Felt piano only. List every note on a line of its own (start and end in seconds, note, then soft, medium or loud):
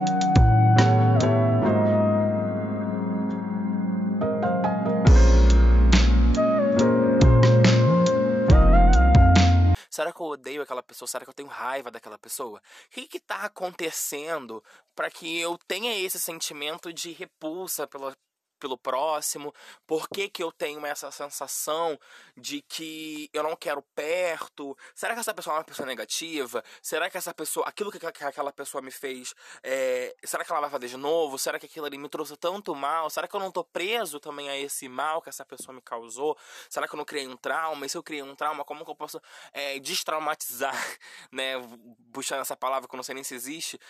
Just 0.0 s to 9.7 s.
0.00 0.80 D#3 medium
0.00 0.80 A#3 medium
0.00 0.80 F4 medium
0.00 0.80 F#4 medium
0.00 0.80 C#5 medium
0.76 1.18 A2 medium
0.76 1.18 A3 medium
0.76 1.19 B3 medium
0.76 1.19 G4 medium
0.80 1.20 C#5 medium
1.19 1.61 A2 medium
1.19 1.61 A3 medium
1.19 1.62 B3 medium
1.19 1.62 G4 medium
1.23 1.63 C#5 medium
1.62 3.25 G#2 medium
1.62 3.26 G#3 medium
1.62 3.26 A#3 medium
1.62 3.27 F4 medium
1.62 3.27 F#4 medium
1.66 3.27 C5 medium
4.21 4.42 A#4 soft
4.21 4.42 D#5 medium
4.42 4.63 C5 medium
4.42 4.63 F5 medium
4.64 4.84 D#5 medium
4.64 4.84 G#5 medium
4.85 5.26 A#4 soft
4.85 5.26 D#5 medium
5.05 6.68 A#2 medium
5.05 6.69 A#3 medium
5.05 6.69 C#4 medium
5.05 6.70 G#4 medium
5.09 5.14 B4 medium
5.15 6.74 C5 loud
6.76 7.18 A#2 medium
6.76 7.19 A#3 medium
6.76 7.19 C#4 medium
6.76 7.20 G#4 medium
6.81 7.20 A#4 medium
7.19 8.42 A#2 medium
7.19 8.43 A#3 medium
7.19 8.43 C#4 medium
7.19 8.44 G#4 medium
7.24 8.44 C5 medium
8.48 9.75 F3 medium
8.48 9.75 C4 medium
8.48 9.75 D#4 medium
8.48 9.75 A#4 medium
8.52 9.75 F5 medium